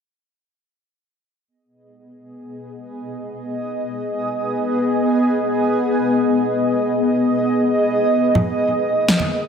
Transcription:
1.48 ambient pad B3 G#4 D#5
8.24 ambient pad A#3 G4
8.35 low conga
9.08 snare
9.20 high conga

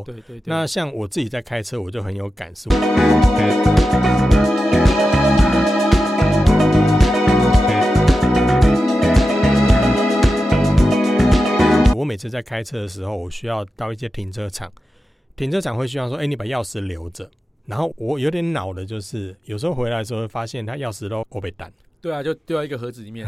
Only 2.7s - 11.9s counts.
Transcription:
Already playing: tine electric piano G#3 B3 D#4 F#4 B4, string section D#4 B4 F#5, glass harmonica G#4 F#5 B5 D#6
2.70 kick, snare, clap
2.82 clean electric guitar F#4 B4 D#5, closed hi-hat, shaker
2.95 slap bass D#2, tine electric piano G#3 B3 D#4 F#4 B4, clean electric guitar F#4 B4 F#5, horn section F#4 G#4 B4, open hi-hat
3.09 tine electric piano G#3 A#3 D#4 F#4 C#5, muted clean electric guitar stroke, closed hi-hat, shaker
3.17 tine electric piano B3
3.22 kick, closed hi-hat, shaker
3.36 slap bass G#2, muted clean electric guitar stroke, closed hi-hat, shaker
3.50 clean electric guitar F#4 B4 D#5, closed hi-hat, shaker
3.63 slap bass G#1, muted clean electric guitar stroke, closed hi-hat, shaker
3.77 muted clean electric guitar stroke, kick, snare, clap, shaker
3.90 slap bass B1, muted clean electric guitar stroke, closed hi-hat, shaker
4.03 slap bass B1, clean electric guitar F#4 B4 F#5, open hi-hat
4.17 slap bass C2, clean electric guitar F#4 B4 F#5, closed hi-hat, shaker
4.30 slap bass C#2, tine electric piano G#3 C#4 D#4 E4 B4, string section E4 D#5 G#5, clean electric guitar E4 B4 D#5, glass harmonica C#5 D#5, kick, closed hi-hat, shaker
4.44 muted clean electric guitar stroke, closed hi-hat, shaker
4.57 muted clean electric guitar stroke, closed hi-hat
4.71 slap bass E2, tine electric piano G#3 C#4 D#4 E4 F#4, clean electric guitar E4 B4 D#5, closed hi-hat, shaker
4.85 muted clean electric guitar stroke, kick, snare, clap, shaker
4.98 tine electric piano G#3 C#4 D#4 E4 C#5, clean electric guitar E4 B4 D#5, closed hi-hat, shaker
5.12 slap bass C#2, clean electric guitar E4 B4 E5, closed hi-hat
5.24 muted clean electric guitar stroke, closed hi-hat, shaker
5.38 slap bass B1, muted clean electric guitar stroke, kick, closed hi-hat, shaker
5.53 clean electric guitar E4 B4 D#5, closed hi-hat, shaker
5.66 clean electric guitar E4 B4 D#5, closed hi-hat, shaker
5.79 muted clean electric guitar stroke, closed hi-hat, shaker
5.92 kick, snare, clap, shaker
6.05 muted clean electric guitar stroke, closed hi-hat, shaker
6.18 slap bass G1, clean electric guitar E4 B4 E5, closed hi-hat
6.32 muted clean electric guitar stroke, closed hi-hat, shaker
6.46 slap bass G#1, tine electric piano G#3 B3 D#4 F#4 A4, string section D#4 B4 F#5, glass harmonica G#4 F#5, muted clean electric guitar stroke, kick, closed hi-hat, shaker
6.55 tine electric piano B4
6.59 clean electric guitar F#4 B4 D#5, closed hi-hat, shaker
6.73 slap bass G#1, clean electric guitar F#4 B4 D#5, closed hi-hat
6.87 muted clean electric guitar stroke, closed hi-hat, shaker
7.01 muted clean electric guitar stroke, kick, snare, clap, shaker
7.14 clean electric guitar F#4 B4 D#5, closed hi-hat, shaker
7.27 slap bass B1, tine electric piano G#3 B3 D#4 F#4 C#5, clean electric guitar F#4 B4 F#5, closed hi-hat
7.40 tine electric piano G#3 B3 D#4 F#4 B4, muted clean electric guitar stroke, closed hi-hat, shaker
7.53 kick, closed hi-hat, shaker
7.67 slap bass G#2, muted clean electric guitar stroke, closed hi-hat, shaker
7.81 clean electric guitar F#4 B4 D#5, closed hi-hat, shaker
7.95 slap bass G#1, muted clean electric guitar stroke, closed hi-hat, shaker
8.08 tine electric piano B4, muted clean electric guitar stroke, kick, snare, clap, shaker
8.21 slap bass B1, muted clean electric guitar stroke, closed hi-hat, shaker
8.35 slap bass B1, clean electric guitar F#4 B4 F#5, closed hi-hat
8.48 slap bass C2, clean electric guitar F#4 B4 F#5, closed hi-hat, shaker
8.62 slap bass C#2, tine electric piano G#3 C#4 D#4 E4 B4, string section B3 G#4 E5, clean electric guitar E4 B4 D#5, glass harmonica C#5 E5 B5, kick, closed hi-hat, shaker
8.75 muted clean electric guitar stroke, closed hi-hat, shaker
8.88 muted clean electric guitar stroke, closed hi-hat
9.02 slap bass E2, tine electric piano G#3 C#4 D#4 E4 B4, clean electric guitar E4 B4 D#5, closed hi-hat, shaker
9.14 kick, snare, clap, shaker
9.28 tine electric piano G#3 B3 C#4 E4, clean electric guitar E4 B4 D#5, closed hi-hat, shaker
9.32 tine electric piano B4
9.43 slap bass C#2, clean electric guitar E4 B4 E5, closed hi-hat
9.55 muted clean electric guitar stroke, closed hi-hat, shaker
9.68 slap bass B1, muted clean electric guitar stroke, kick, closed hi-hat, shaker
9.82 clean electric guitar E4 B4 D#5, closed hi-hat, shaker
9.96 clean electric guitar E4 B4 D#5, closed hi-hat, shaker
10.10 muted clean electric guitar stroke, closed hi-hat, shaker
10.23 kick, snare, clap, shaker
10.37 muted clean electric guitar stroke, closed hi-hat, shaker
10.50 slap bass G1, clean electric guitar E4 B4 E5, closed hi-hat
10.64 muted clean electric guitar stroke, closed hi-hat, shaker
10.78 slap bass G#1, tine electric piano G#3 B3 D#4 F#4 B4, string section B3 G#4 D#5, glass harmonica G#4 F#5, muted clean electric guitar stroke, kick, closed hi-hat, shaker
10.91 clean electric guitar F#4 B4 D#5, closed hi-hat, shaker
11.04 clean electric guitar F#4 B4 D#5, closed hi-hat, shaker
11.19 slap bass B1, muted clean electric guitar stroke, closed hi-hat, shaker
11.31 muted clean electric guitar stroke, kick, snare, clap, shaker
11.45 clean electric guitar F#4 B4 D#5, closed hi-hat, shaker
11.59 slap bass D#2, tine electric piano G#3 B3 D#4 F#4 B4, clean electric guitar F#4 B4 F#5, horn section F#4 G#4 B4, open hi-hat, shaker
11.71 tine electric piano G#3 B3 D#4 F#4 B4, muted clean electric guitar stroke, closed hi-hat, shaker
11.85 kick, closed hi-hat, shaker

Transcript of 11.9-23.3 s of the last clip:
我每次在开车的时候，我需要到一些停车场，停车场会需要说，哎、欸，你把钥匙留着。然后我有点恼的就是，有时候回来的时候会发现他钥匙都我被弹。对啊，就丢到一个盒子里面。